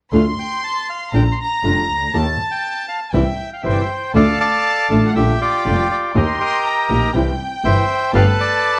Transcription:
0.13 double bass D2, nylon-string guitar D3 A3 D4 F4, bandoneon F5, violin section C6
0.40 bandoneon G5
0.64 bandoneon A5
0.90 bandoneon F5
1.13 double bass A#1, nylon-string guitar D3 G3 D4 F4, bandoneon G5, violin section A#5
1.32 bandoneon C6
1.40 bandoneon A#5
1.63 double bass F1, nylon-string guitar D3 G3 D4 F4
1.88 double bass C#2
2.13 double bass D#2, nylon-string guitar D#3 A#3 D#4 G4, violin section A5, bandoneon A5
2.51 bandoneon G5
2.89 bandoneon F5
3.12 double bass C2, nylon-string guitar C3 E3 G3 C4 E4, bandoneon E5, violin section G5
3.53 bandoneon F5
3.62 double bass G1, nylon-string guitar C3 E3 G3 C4 E4, bandoneon C5 E5 G5
3.72 bandoneon D5
3.81 bandoneon E5
4.14 double bass D2, nylon-string guitar D3 A3 D4 F4, string section A3 D4 F4, bandoneon A4 D5 F5, violin section A5
4.40 bandoneon D5 F5 A5
4.89 double bass A1, nylon-string guitar D3 A3 D4 F4, string section A3 D4 F4, bandoneon F5
5.07 violin section F#5
5.15 double bass A#1, nylon-string guitar D3 G3 D4 F4, string section A#3 D4 G4, bandoneon G4 E5, violin section G5
5.41 bandoneon F4 G4 D5
5.65 double bass F1, nylon-string guitar D3 G3 D4 F4, string section A#3 D4 G4
5.91 bandoneon D5
6.14 double bass D#2, nylon-string guitar D#3 A#3 D#4 G4, string section A#3 D#4 G4, bandoneon G4 A#4 D#5, violin section C6
6.40 bandoneon A#4 D#5 G5
6.65 violin section A#5
6.89 double bass A#1, nylon-string guitar D#3 A#3 D#4 G4, string section A#3 D#4 G4
7.14 double bass C2, nylon-string guitar C3 E3 G3 C4 E4, string section C4 E4 G4, violin section G5
7.64 double bass G1, nylon-string guitar C3 E3 G3 C4 E4, string section C4 E4 G4, bandoneon C5 E5 G5
8.13 double bass G1, nylon-string guitar D3 G3 B3 G4, string section A3 B3 G4, bandoneon A4 B4 F5, violin section A5
8.40 bandoneon D5 A5

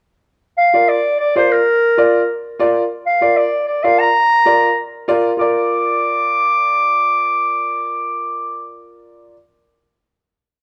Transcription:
0.57 clarinet F5
0.73 upright piano F4 A#4 D5
0.89 clarinet D5
1.20 clarinet D5
1.36 upright piano F4 A#4 D5, clarinet C5
1.51 clarinet A#4
1.97 upright piano F4 A#4 D5
2.59 upright piano F4 A#4 D5
3.06 clarinet F5
3.21 upright piano F4 A#4 D5
3.37 clarinet D5
3.68 clarinet D5
3.83 upright piano F4 A#4 D5, clarinet F5
3.99 clarinet A#5
4.46 upright piano F4 A#4 D5
5.08 upright piano F4 A#4 D5
5.37 upright piano F4 A#4, clarinet D6
5.41 upright piano D5

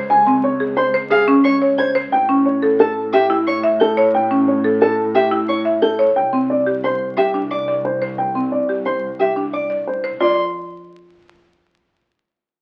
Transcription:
Already playing: double bass section C#2, marimba C5
0.10 grand piano G#5
0.27 marimba C4
0.44 grand piano C#5
0.60 marimba G#4
0.77 grand piano C5, violin C6
0.94 marimba C5
1.10 grand piano G#4, violin F5
1.28 marimba C#4
1.44 grand piano C#5, violin C#6
1.62 marimba C#5
1.78 grand piano C5, violin G#6
1.95 marimba C5
2.12 double bass section A2, grand piano G5
2.29 marimba C#4
2.46 grand piano C#5
2.62 marimba A4
2.79 grand piano A4, violin A5
3.13 grand piano G4, violin E5
3.30 marimba E4
3.47 grand piano C#5, violin C#6
3.64 marimba E5
3.80 grand piano A4, violin G6
3.97 marimba C#5
4.14 grand piano G5
4.31 marimba C#4
4.48 grand piano C#5
4.64 marimba A4
4.81 grand piano A4, violin A5
5.15 grand piano G4, violin E5
5.31 marimba E4
5.48 grand piano C#5, violin C#6
5.65 marimba E5
5.82 grand piano A4, violin G6
5.99 marimba C#5
6.16 double bass section C2, grand piano G5
6.33 marimba C4
6.50 grand piano D5
6.67 marimba G4
6.84 grand piano C5, violin C6
7.17 grand piano G4, violin E5
7.34 marimba D4
7.51 grand piano D5, violin D6
7.68 marimba D5
7.85 grand piano C5
8.02 marimba C5
8.18 grand piano G5
8.35 marimba C4
8.52 grand piano D5
8.69 marimba G4
8.86 grand piano C5, violin C6
9.20 grand piano G4, violin E5
9.36 marimba D4
9.53 grand piano D5, violin D6
9.70 marimba D5
9.87 grand piano C5
10.04 marimba C5
10.20 double bass section F2, marimba F4, grand piano D5, violin C6

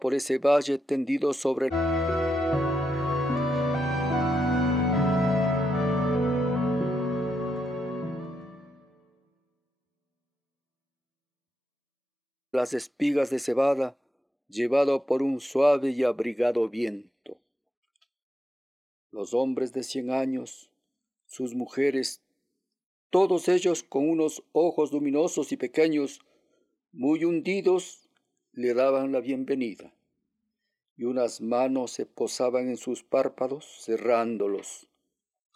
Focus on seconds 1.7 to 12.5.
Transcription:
Already playing: double bass section E2, ambient pad E4 B4 F#5
1.72 soft synth lead E5
2.08 felt piano F#4
2.52 felt piano C#3, soft synth lead C#5
2.92 soft synth lead C#5
3.29 double bass section E2, felt piano B3, ambient pad B3
3.35 soft synth lead D5
3.67 ambient pad F#3
3.74 soft synth lead G5
4.10 felt piano E4, soft synth lead F#5
4.14 felt piano D4
4.20 felt piano E6
4.32 ambient pad A4
4.93 felt piano C#3, soft synth lead E5
5.73 soft synth lead D5
6.15 soft synth lead B4
6.55 soft synth lead C#5
6.81 felt piano F#3
8.02 felt piano E3
8.19 soft synth lead D5

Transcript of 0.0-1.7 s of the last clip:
por ese valle tendido sobre